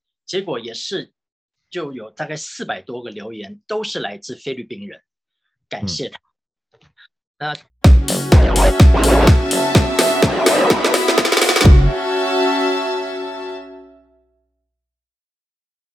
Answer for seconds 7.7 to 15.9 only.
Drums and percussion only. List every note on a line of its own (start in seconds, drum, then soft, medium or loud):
7.84 kick loud
7.84 snare soft
8.08 open hi-hat loud
8.32 kick loud
8.32 snare soft
8.56 open hi-hat medium
8.80 kick loud
8.80 snare medium
9.04 open hi-hat loud
9.27 kick loud
9.27 snare medium
9.51 open hi-hat medium
9.75 kick loud
9.75 snare medium
9.99 snare medium
9.99 open hi-hat loud
10.22 kick loud
10.22 snare medium
10.46 snare medium
10.46 open hi-hat medium
10.70 kick loud
10.70 snare medium
10.84 snare medium
10.94 snare loud
10.94 open hi-hat loud
11.08 snare medium
11.18 kick loud
11.18 snare loud
11.25 snare medium
11.32 snare medium
11.37 snare medium
11.42 snare loud
11.42 open hi-hat medium
11.49 snare medium
11.56 snare loud
11.61 snare loud
11.65 kick loud